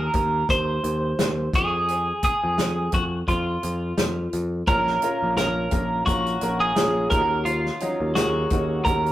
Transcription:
Already playing: A#4
0.14 D#2, kick, closed hi-hat
0.49 D#2 C5, kick, closed hi-hat
0.84 D#2, closed hi-hat
1.19 D#2, snare, closed hi-hat
1.53 F2 G#4, kick, closed hi-hat
1.88 closed hi-hat
2.23 G#4, kick, closed hi-hat
2.44 F2
2.58 F2, snare, closed hi-hat
2.92 F2 F#4, kick, closed hi-hat
3.28 F2 F4, kick, closed hi-hat
3.63 F2, closed hi-hat
3.98 F2, snare, closed hi-hat
4.33 F2, closed hi-hat
4.67 A#1 A#2 C#4 F4 A#4, kick, closed hi-hat
4.87 snare
5.02 C#4 F4 A#4, closed hi-hat
5.22 A#1
5.37 A#1 C#4 F4 A#4, snare, closed hi-hat
5.71 A#1 C#4 F4 A#4, kick, closed hi-hat
6.06 A#1 C#4 F#4 A#4 F5, kick, closed hi-hat
6.26 closed hi-hat
6.41 A#1 C#4 F4 A#4, closed hi-hat
6.60 G#4
6.76 A#1 C#4 F4 G#4, snare, closed hi-hat
7.10 D#2 D#3 C#4 D#4 F4 A#4, kick, closed hi-hat
7.20 F#4
7.45 F4, closed hi-hat
7.66 snare
7.80 F#3 C#4 D#4, closed hi-hat
8.00 D#2
8.15 D#2 C#4 D#4 F#4 G#4, snare, closed hi-hat
8.50 D#2 C#4 D#4 F#4, kick, closed hi-hat
8.85 D#2 C#4 D#4 F#4 A#4, kick, closed hi-hat
9.06 closed hi-hat

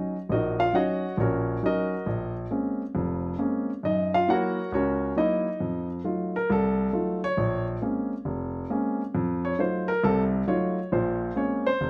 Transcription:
Already playing: F#3 C#4 D#4
0.29 A#1 D#4 F#4 A#4 D#5
0.60 F4 F5
0.73 F#3 C#4 D#4 F#4 C#5 D#5 F#5
1.17 A#1 C#4 F#4 A#4 C#5
1.62 F#3 C#4 D#4 F#4 A#4 D#5
2.06 A#1
2.51 G#3 A#3 C4 C#4
2.95 F1 F2
3.38 G#3 A#3 C4 C#4
3.83 F#2 D#4 D#5
4.14 F4 F5
4.28 F#3 A#3 E4 F#4 A#4 C#5 F#5
4.72 C#2 C#4 F#4 A#4 C#5
5.16 F#3 A#3 D#4 E4 D#5
5.60 F2
6.04 F#3 A3 D#4 F4
6.36 A#4
6.50 C2 A4
6.93 F#3 A3 D#4 F4
7.24 C#5
7.37 A#1
7.82 G#3 A#3 C4 C#4
8.25 F1
8.70 G#3 A#3 C4 C#4
9.15 F2
9.45 C#5
9.59 F#3 A3 D#4 F4 C5
9.88 A#4
10.03 C2 C3 A4
10.47 F#3 A3 D#4 F4 C#5
10.92 A#1 A#2 C5
11.35 G#3 A#3 C4 C#4 C#5
11.67 C5
11.81 F1

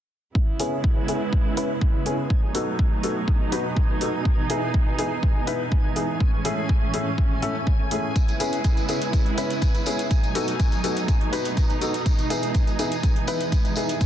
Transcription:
0.35 C#3 G#3 B3 E4 G#5 G#6, kick
0.60 B3 C#4 E4 G#4, open hi-hat
0.84 kick
1.08 B3 C#4 E4 G#4, open hi-hat
1.33 kick
1.57 B3 C#4 E4 B4, open hi-hat
1.81 kick
2.06 B3 C#4 E4 G#4, open hi-hat
2.30 B2 F#3 A3 D#4, kick
2.55 B3 D#4 F#4 A4, open hi-hat
2.79 kick
3.03 B3 D#4 F#4 A4, open hi-hat
3.28 kick
3.52 B3 D#4 F#4 B4, open hi-hat
3.77 kick
4.01 B3 D#4 F#4 A4, open hi-hat
4.25 E3 G#3, kick
4.50 B3 D#4 E4 G#4, open hi-hat
4.74 kick
4.98 B3 D#4 E4 G#4, open hi-hat
5.23 kick
5.47 B3 D#4 E4 B4, open hi-hat
5.72 kick
5.96 B3 D#4 E4 G#4, open hi-hat
6.20 A2 C#4, kick
6.45 A3 C#4 E4 G#4, open hi-hat
6.69 kick
6.94 A3 C#4 E4 G#4, open hi-hat
7.18 kick
7.42 A3 C#4 E4 A4, open hi-hat
7.67 kick
7.91 A3 C#4 E4 G#4, open hi-hat
8.16 C#3 G#3 B3 E4, kick, closed hi-hat, tambourine
8.28 closed hi-hat, tambourine
8.40 B3 C#4 E4 G#4, open hi-hat, tambourine
8.53 closed hi-hat, tambourine
8.64 kick, closed hi-hat, tambourine
8.77 closed hi-hat, tambourine
8.89 B3 C#4 E4 G#4, open hi-hat, tambourine
9.02 closed hi-hat, tambourine
9.13 kick, closed hi-hat, tambourine
9.26 closed hi-hat
9.38 B3 C#4 E4 B4, open hi-hat, tambourine
9.50 closed hi-hat, tambourine
9.62 kick, closed hi-hat, tambourine
9.74 closed hi-hat, tambourine
9.86 B3 C#4 E4 G#4, open hi-hat, tambourine
9.99 closed hi-hat, tambourine
10.11 B2 F#3 A3 D#4, kick, closed hi-hat, tambourine
10.24 closed hi-hat, tambourine
10.35 B3 D#4 F#4 A4, open hi-hat, tambourine
10.47 closed hi-hat, tambourine
10.60 kick, closed hi-hat, tambourine
10.72 closed hi-hat, tambourine
10.84 B3 D#4 F#4 A4, open hi-hat, tambourine
10.96 closed hi-hat, tambourine
11.08 kick, closed hi-hat, tambourine
11.21 closed hi-hat
11.33 B3 D#4 F#4 B4, open hi-hat, tambourine
11.45 closed hi-hat, tambourine
11.57 kick, closed hi-hat, tambourine
11.70 closed hi-hat, tambourine
11.81 B3 D#4 F#4 A4, open hi-hat, tambourine
11.94 closed hi-hat, tambourine
12.06 E3 G#3, kick, closed hi-hat, tambourine
12.19 closed hi-hat, tambourine
12.30 B3 D#4 E4 G#4, open hi-hat, tambourine
12.42 closed hi-hat, tambourine
12.54 kick, closed hi-hat, tambourine
12.67 closed hi-hat, tambourine
12.79 B3 D#4 E4 G#4, open hi-hat, tambourine
12.92 closed hi-hat, tambourine
13.03 kick, closed hi-hat, tambourine
13.16 closed hi-hat
13.27 B3 D#4 E4 B4, open hi-hat, tambourine
13.41 closed hi-hat, tambourine
13.52 kick, closed hi-hat, tambourine
13.65 closed hi-hat, tambourine
13.76 B3 D#4 E4 G#4, open hi-hat, tambourine
13.89 closed hi-hat, tambourine
14.01 A2 C#4, kick, closed hi-hat, tambourine

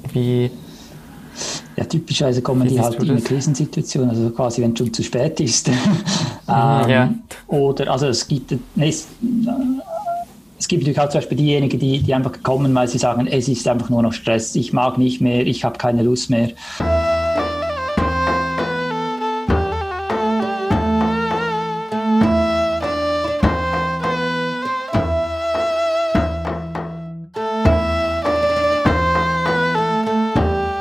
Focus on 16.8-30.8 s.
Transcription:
Already playing: E2 E4
16.81 E5
17.36 D4 D5, darbuka tek, frame drum
17.52 darbuka ka
17.62 E5
17.68 D5, darbuka ka
17.78 C5
17.88 D5
17.97 E3 C4 C5, frame drum, darbuka dum
18.27 darbuka tek, frame drum
18.58 B3 B4, darbuka tek, frame drum
18.89 A4, darbuka ka
19.20 A4, darbuka ka
19.48 E2 G3 G4, darbuka dum, frame drum
19.72 A4
19.81 G4
19.91 F#4
19.99 G4
20.10 A3 A4, darbuka tek, frame drum
20.26 darbuka ka
20.39 G3 G4, darbuka ka
20.70 E3 A3 A4, frame drum, darbuka dum
21.01 darbuka tek, frame drum
21.13 A#4
21.25 A4
21.31 darbuka tek, frame drum
21.37 A#4
21.49 A4
21.62 darbuka ka
21.91 A3 A4, darbuka ka
22.21 E2 E4 E5, frame drum, darbuka dum
22.82 D4 D5, darbuka tek, frame drum
22.98 darbuka ka
23.12 darbuka ka
23.24 D4 E4
23.43 E3 C4 C5, darbuka dum, frame drum
23.73 darbuka tek, frame drum
24.03 B3 B4, darbuka tek, frame drum
24.35 darbuka ka
24.62 C4 C5, darbuka ka
24.91 E2 E4 E5, darbuka dum, frame drum
25.54 darbuka tek, frame drum
25.71 darbuka ka
25.86 darbuka ka
26.15 E3, darbuka dum, frame drum
26.45 darbuka tek, frame drum
26.75 darbuka tek, frame drum
27.06 darbuka ka
27.36 A3 A4
27.65 E2 E4 E5, frame drum, darbuka dum
28.25 D4 D5, darbuka tek, frame drum
28.36 D4
28.43 D4
28.50 D4
28.55 D4, darbuka ka
28.64 D4
28.72 D4
28.85 E3 C4 C5, darbuka dum, frame drum
29.15 darbuka tek, frame drum
29.45 B3 B4, darbuka tek, frame drum
29.75 A3 A4, darbuka ka
30.06 A3 A4, darbuka ka
30.35 E2 G3 G4, frame drum, darbuka dum

